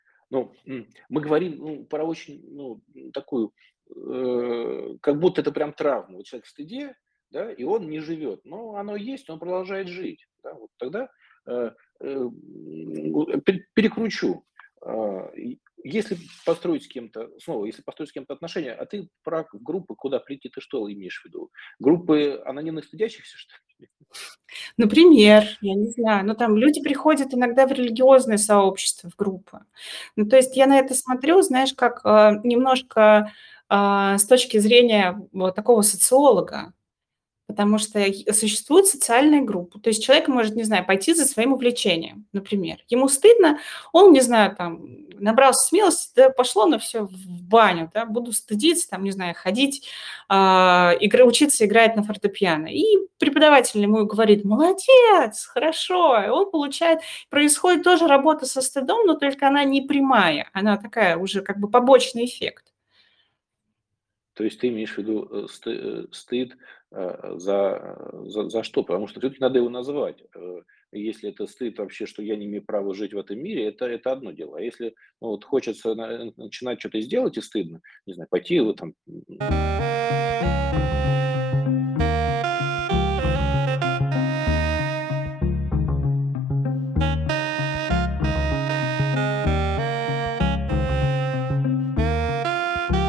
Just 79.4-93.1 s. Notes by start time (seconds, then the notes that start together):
79.48 D#2 D#3 G3
79.79 C#3 A#3
80.10 C#3
80.29 muted fingered electric bass stroke
80.40 F3 C#4
80.45 C#2
80.72 C#2 D#3 C4
80.91 C#2
81.04 C#3
81.34 C3
81.53 C#3
81.66 C4
81.96 D#2 D#3 A#3
82.28 C#3
82.43 F4
82.60 C#3
82.78 muted fingered electric bass stroke
82.89 F3 G4
82.93 C#2
83.19 D#3 C4
83.24 C#2
83.36 C#2 C#4
83.54 C#3
83.67 C4
83.81 C3 F4
84.00 C#3
84.12 C4 D#4
84.47 D#2 D#3
84.79 C#3
85.10 C#3
85.26 muted fingered electric bass stroke
85.41 C#2 F3
85.72 C#2 D#3
85.88 C#2
86.03 C#3
86.35 C3
86.50 C#3
86.65 C4
86.96 D#2 D#3
87.01 C#4
87.26 C#3 D#4
87.58 C#3
87.74 muted fingered electric bass stroke
87.89 C#2 F3 F4
88.20 C#2 D#3
88.24 D#4
88.35 C#2
88.51 C#3
88.69 D#4
88.82 C3
88.99 C#3
89.13 G#3 C4
89.44 D#2 D#3 G3
89.77 C#3 A#3
90.08 C#3
90.25 muted fingered electric bass stroke
90.40 C#2 F3 C#4
90.69 C#2 D#3 C4
90.89 C#2
91.02 C#3
91.33 C3
91.50 C#3
91.64 C4
91.96 D#2 D#3 A#3
92.28 C#3
92.45 F4
92.75 muted fingered electric bass stroke
92.89 C#2 F3 G4